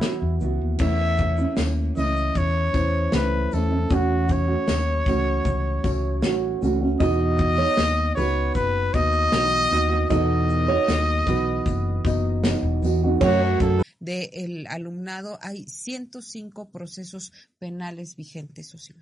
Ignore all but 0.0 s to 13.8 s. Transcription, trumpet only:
0, 0, Header, 1, 2, 480
1, 0, Start_track
1, 0, Tempo, 776197
1, 498, Time_signature, 4, 2, 24, 8
1, 8551, End_track
2, 0, Start_track
2, 0, Title_t, "Trumpet"
2, 0, Program_c, 0, 56
2, 0, Note_on_c, 0, 64, 73
2, 230, Note_off_c, 0, 64, 0
2, 504, Note_on_c, 0, 76, 100
2, 956, Note_off_c, 0, 76, 0
2, 1222, Note_on_c, 0, 75, 87
2, 1467, Note_on_c, 0, 73, 97
2, 1476, Note_off_c, 0, 75, 0
2, 1941, Note_off_c, 0, 73, 0
2, 1948, Note_on_c, 0, 71, 82
2, 2187, Note_on_c, 0, 69, 79
2, 2196, Note_off_c, 0, 71, 0
2, 2436, Note_on_c, 0, 66, 83
2, 2446, Note_off_c, 0, 69, 0
2, 2673, Note_on_c, 0, 73, 84
2, 2683, Note_off_c, 0, 66, 0
2, 4102, Note_off_c, 0, 73, 0
2, 4331, Note_on_c, 0, 75, 114
2, 5027, Note_off_c, 0, 75, 0
2, 5041, Note_on_c, 0, 73, 91
2, 5270, Note_off_c, 0, 73, 0
2, 5288, Note_on_c, 0, 71, 94
2, 5530, Note_on_c, 0, 75, 116
2, 5539, Note_off_c, 0, 71, 0
2, 6246, Note_off_c, 0, 75, 0
2, 6250, Note_on_c, 0, 75, 98
2, 7668, Note_off_c, 0, 75, 0
2, 8187, Note_on_c, 0, 66, 92
2, 8405, Note_off_c, 0, 66, 0
2, 8419, Note_on_c, 0, 69, 87
2, 8551, Note_off_c, 0, 69, 0
2, 8551, End_track
0, 0, End_of_file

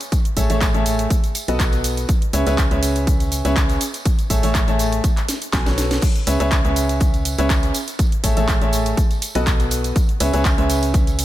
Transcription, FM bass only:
0, 0, Header, 1, 2, 480
1, 0, Start_track
1, 0, Key_signature, 4, "minor"
1, 0, Tempo, 491803
1, 119, Time_signature, 4, 2, 24, 8
1, 10976, End_track
2, 0, Start_track
2, 0, Title_t, "FM bass"
2, 0, Program_c, 0, 39
2, 358, Note_on_c, 0, 33, 93
2, 461, Note_off_c, 0, 33, 0
2, 487, Note_on_c, 0, 33, 91
2, 702, Note_off_c, 0, 33, 0
2, 727, Note_on_c, 0, 33, 97
2, 1043, Note_off_c, 0, 33, 0
2, 1446, Note_on_c, 0, 35, 90
2, 2003, Note_off_c, 0, 35, 0
2, 2277, Note_on_c, 0, 37, 97
2, 2381, Note_off_c, 0, 37, 0
2, 2406, Note_on_c, 0, 37, 90
2, 2621, Note_off_c, 0, 37, 0
2, 2646, Note_on_c, 0, 37, 93
2, 3341, Note_off_c, 0, 37, 0
2, 3366, Note_on_c, 0, 37, 89
2, 3682, Note_off_c, 0, 37, 0
2, 4198, Note_on_c, 0, 33, 93
2, 4301, Note_off_c, 0, 33, 0
2, 4327, Note_on_c, 0, 33, 94
2, 4541, Note_off_c, 0, 33, 0
2, 4567, Note_on_c, 0, 33, 99
2, 4883, Note_off_c, 0, 33, 0
2, 5398, Note_on_c, 0, 35, 96
2, 5502, Note_off_c, 0, 35, 0
2, 5527, Note_on_c, 0, 35, 98
2, 5843, Note_off_c, 0, 35, 0
2, 6119, Note_on_c, 0, 37, 99
2, 6222, Note_off_c, 0, 37, 0
2, 6248, Note_on_c, 0, 37, 90
2, 6462, Note_off_c, 0, 37, 0
2, 6487, Note_on_c, 0, 37, 93
2, 7182, Note_off_c, 0, 37, 0
2, 7207, Note_on_c, 0, 37, 88
2, 7523, Note_off_c, 0, 37, 0
2, 8039, Note_on_c, 0, 33, 92
2, 8142, Note_off_c, 0, 33, 0
2, 8168, Note_on_c, 0, 33, 95
2, 8382, Note_off_c, 0, 33, 0
2, 8407, Note_on_c, 0, 33, 101
2, 8723, Note_off_c, 0, 33, 0
2, 9127, Note_on_c, 0, 35, 91
2, 9683, Note_off_c, 0, 35, 0
2, 9959, Note_on_c, 0, 37, 92
2, 10062, Note_off_c, 0, 37, 0
2, 10087, Note_on_c, 0, 37, 92
2, 10301, Note_off_c, 0, 37, 0
2, 10327, Note_on_c, 0, 37, 100
2, 10976, Note_off_c, 0, 37, 0
2, 10976, End_track
0, 0, End_of_file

